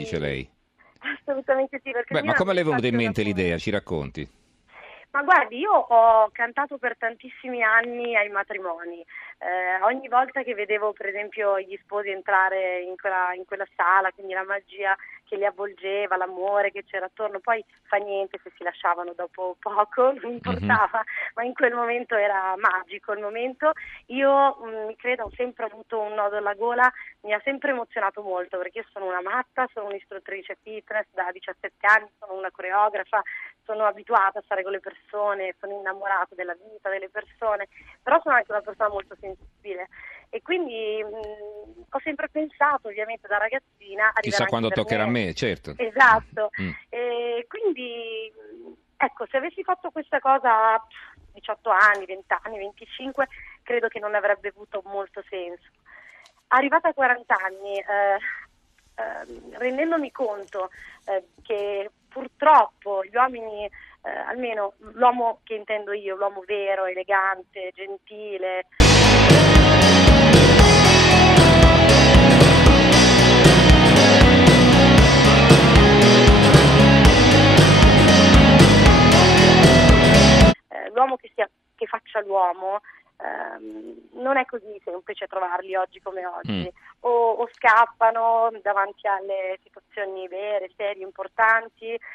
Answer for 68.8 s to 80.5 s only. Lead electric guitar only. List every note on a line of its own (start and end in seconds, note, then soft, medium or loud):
68.80 69.25 B3 medium
68.80 69.28 B4 loud
69.28 69.77 D#4 medium
69.28 69.79 D#5 loud
69.80 70.05 D#4 medium
69.80 70.07 D#5 loud
70.06 70.31 C#4 medium
70.06 70.33 C#5 medium
70.33 70.57 B3 medium
70.33 70.60 B4 medium
70.59 70.83 G#4 medium
70.59 70.83 G#5 medium
70.84 71.32 F#4 medium
70.84 71.36 F#5 loud
71.36 71.72 E4 medium
71.36 71.75 E5 medium
71.76 71.87 E4 medium
71.76 71.89 E5 medium
71.88 72.37 C#4 medium
71.88 72.41 C#5 loud
72.42 72.65 B3 medium
72.42 72.67 B4 loud
72.67 72.90 C#4 medium
72.67 72.90 C#5 medium
72.91 73.39 B3 medium
72.91 73.39 B4 loud
73.45 73.93 D#4 medium
73.45 73.92 D#5 medium
73.96 74.20 C#4 medium
73.96 74.22 C#5 loud
74.23 74.46 B3 medium
74.23 74.46 B4 loud
74.47 74.71 B3 medium
74.47 74.72 B4 loud
74.72 74.96 C#4 medium
74.72 74.96 C#5 medium
74.98 75.22 B3 medium
74.98 75.22 B4 loud
75.25 75.73 A#3 medium
75.25 75.76 A#4 medium
75.76 76.00 G#3 medium
75.76 76.02 G#4 medium
76.02 76.76 G#3 medium
76.02 76.82 G#4 medium
76.79 77.03 C#4 medium
76.79 77.05 C#5 medium
77.06 77.30 B3 medium
77.06 77.30 B4 loud
77.31 77.55 C#4 medium
77.31 77.56 C#5 medium
77.56 78.05 D#4 medium
77.56 78.06 D#5 medium
78.07 78.32 D#4 medium
78.07 78.33 D#5 loud
78.34 78.59 C#4 medium
78.34 78.59 C#5 medium
78.60 78.84 B3 medium
78.60 78.87 B4 loud
78.85 79.09 G#4 medium
78.85 79.12 G#5 medium
79.11 79.60 F#4 medium
79.11 79.60 F#5 medium
79.63 79.99 E4 medium
79.63 80.00 E5 medium
80.02 80.14 E4 medium
80.02 80.14 E5 medium
80.14 80.39 C#4 medium
80.14 80.40 C#5 loud
80.40 80.54 E4 medium
80.40 80.54 E5 loud